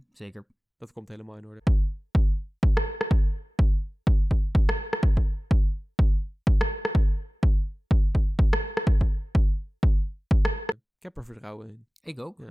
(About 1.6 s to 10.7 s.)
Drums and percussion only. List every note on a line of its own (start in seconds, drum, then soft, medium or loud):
1.67 kick loud
2.15 kick loud
2.63 kick loud
2.77 cross-stick medium
3.01 cross-stick medium
3.11 kick loud
3.59 kick loud
4.07 kick loud
4.31 kick medium
4.55 kick loud
4.69 cross-stick medium
4.93 cross-stick medium
5.03 kick loud
5.17 kick medium
5.51 kick loud
5.99 kick loud
6.47 kick loud
6.61 cross-stick medium
6.85 cross-stick medium
6.95 kick loud
7.43 kick loud
7.91 kick loud
8.15 kick medium
8.39 kick loud
8.53 cross-stick medium
8.77 cross-stick medium
8.87 kick loud
9.01 kick medium
9.35 kick loud
9.83 kick loud
10.31 kick loud
10.45 cross-stick medium
10.69 cross-stick medium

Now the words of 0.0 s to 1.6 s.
zeker. Dat komt helemaal in orde.